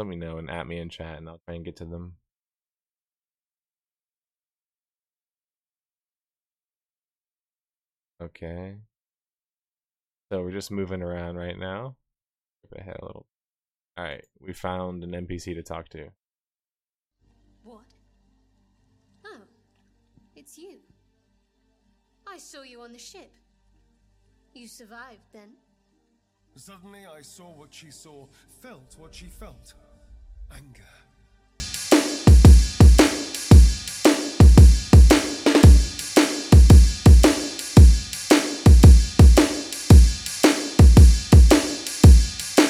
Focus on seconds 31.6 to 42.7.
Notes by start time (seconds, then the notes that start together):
31.74 crash
31.91 snare, crash
32.27 kick, crash
32.45 kick, crash
32.80 kick, crash
32.98 snare, crash
33.35 crash
33.51 kick, crash
33.88 crash
34.05 snare, crash
34.40 kick, crash
34.58 kick, crash
34.93 kick, crash
35.10 snare, crash
35.46 snare
35.55 snare
35.63 kick, crash
35.99 crash
36.16 snare, crash
36.52 kick, crash
36.70 kick, crash
37.06 kick, crash
37.23 snare, crash
37.59 crash
37.77 kick, crash
38.13 crash
38.30 snare, crash
38.66 kick, crash
38.83 kick, crash
39.19 kick, crash
39.37 snare, crash
39.72 crash
39.90 kick, crash
40.26 crash
40.43 snare, crash
40.79 kick, crash
40.97 kick, crash
41.32 kick, crash
41.50 snare, crash
41.87 crash
42.04 kick, crash
42.40 crash
42.57 snare, crash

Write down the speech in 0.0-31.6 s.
me know and at me in chat, and I'll try and get to them. Okay. So we're just moving around right now. Skip ahead a little. All right, we found an NPC to talk to. What? Oh, it's you. I saw you on the ship. You survived then? Suddenly I saw what she saw, felt what she felt. Anger,